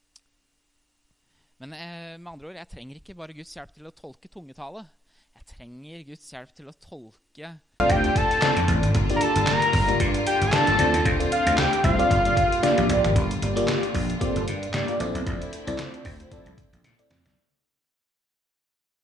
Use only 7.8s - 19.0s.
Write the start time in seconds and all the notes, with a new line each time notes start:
Already playing: D3 A3 C4 F4 F5
7.80 D4 F4 A4 D5
7.89 D2 G5, kick, closed hi-hat
8.04 closed hi-hat
8.16 A5, kick, closed hi-hat
8.31 closed hi-hat
8.42 C4 D4 F4 A4 D5, snare, clap, closed hi-hat
8.56 F2, closed hi-hat
8.68 A1, kick, closed hi-hat
8.83 G#1, closed hi-hat
8.94 G1 G3 A#3 F4, kick, closed hi-hat
9.09 A#3 D4 F4 G4 D5, closed hi-hat
9.16 A#5
9.21 A5, closed hi-hat
9.36 G1, closed hi-hat
9.47 A#5, snare, clap, closed hi-hat
9.62 closed hi-hat
9.73 G1, kick, open hi-hat
9.88 A#3 D4 F4 G4 D5, closed hi-hat
10.00 G2, kick, closed hi-hat
10.14 closed hi-hat
10.27 G5, closed hi-hat
10.41 G1, closed hi-hat
10.47 G#5
10.52 A#3 D4 F4 G4 D5 A5, snare, clap, closed hi-hat
10.67 G1, closed hi-hat
10.78 D2 A3 C4 D4 F4 A4 D5, closed hi-hat
10.94 D#2, closed hi-hat
11.05 D2, kick, closed hi-hat
11.19 C4 D4 F4 A4 D5, closed hi-hat
11.32 F5, closed hi-hat
11.46 D2, closed hi-hat
11.58 G5, snare, clap, closed hi-hat
11.73 closed hi-hat
11.84 C2 A3 F4 C5 F5, kick, closed hi-hat
11.98 C4 D4 F4 A4 D5, closed hi-hat
12.11 G1 G3 A#3 F4, kick, closed hi-hat
12.25 A#3 G4 D5, closed hi-hat
12.37 kick, closed hi-hat
12.52 closed hi-hat
12.63 A#3 D4 F4 G4 D5, snare, closed hi-hat
12.78 A#1, closed hi-hat, high tom
12.89 A#1 A#3 G4 D5, closed hi-hat, mid tom
13.04 G#1, closed hi-hat, floor tom
13.16 G1 D3 G3 A#3 F4, kick, closed hi-hat
13.31 closed hi-hat
13.42 G1 A#3 G4 D5, closed hi-hat
13.56 G3 A#3 F4 G4 A#4 D5, closed hi-hat
13.68 A#3 G4 D5, snare, clap, closed hi-hat
13.83 closed hi-hat
13.95 A#1, kick, open hi-hat
14.10 closed hi-hat
14.20 A#3 C4 F4 G4 A4 C5 D5, kick, closed hi-hat
14.36 G1, closed hi-hat
14.47 G2, closed hi-hat
14.63 closed hi-hat
14.74 G2 A#3 G4 D5, snare, clap, closed hi-hat
14.88 A#3 F4 G4 D5, closed hi-hat
15.00 A#1 A3 C4 E4 A4 D5, closed hi-hat
15.15 B1, closed hi-hat
15.26 A#1, kick, closed hi-hat
15.42 closed hi-hat
15.53 closed hi-hat
15.67 C2 F3 C4 E4 A4 A#4 D5, closed hi-hat
15.79 A3 F4 C5, snare, clap, closed hi-hat
15.94 A3 F4 D5, closed hi-hat
16.05 D2, kick, open hi-hat
16.20 A3 F4 C5, closed hi-hat
16.31 F3 C4 E4 A4 D5, kick, closed hi-hat
16.46 C2, closed hi-hat
16.58 kick, closed hi-hat
16.73 A#1, closed hi-hat
16.84 A#2, snare, closed hi-hat
16.99 C4 E4 A4 D5, closed hi-hat
17.10 F2, snare, closed hi-hat
17.25 B1, snare, closed hi-hat